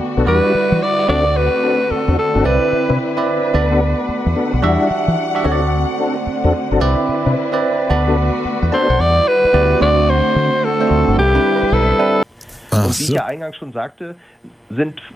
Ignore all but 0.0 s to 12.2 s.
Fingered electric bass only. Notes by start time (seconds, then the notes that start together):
0.17 B1
0.27 E2
0.54 muted fingered electric bass stroke
0.72 E3
1.09 D2
1.91 muted fingered electric bass stroke
2.08 E2
2.35 G1
2.45 C2
2.72 muted fingered electric bass stroke
2.90 C3
3.54 D2
4.08 muted fingered electric bass stroke
4.26 E2
4.53 B1
4.63 E2
4.90 muted fingered electric bass stroke
5.08 E3
5.45 D2
6.26 muted fingered electric bass stroke
6.44 E2
6.71 G1
6.81 C2
7.08 muted fingered electric bass stroke
7.26 C3
7.90 D2
8.45 muted fingered electric bass stroke
8.62 E2
8.89 B1
8.99 E2
9.44 muted fingered electric bass stroke
9.54 D2
9.81 D2
10.36 D3
10.90 D2
11.08 G1
11.18 C2
11.62 muted fingered electric bass stroke
11.72 B1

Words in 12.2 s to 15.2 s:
Ach und wie so. ich ja eingangs schon sagte, sind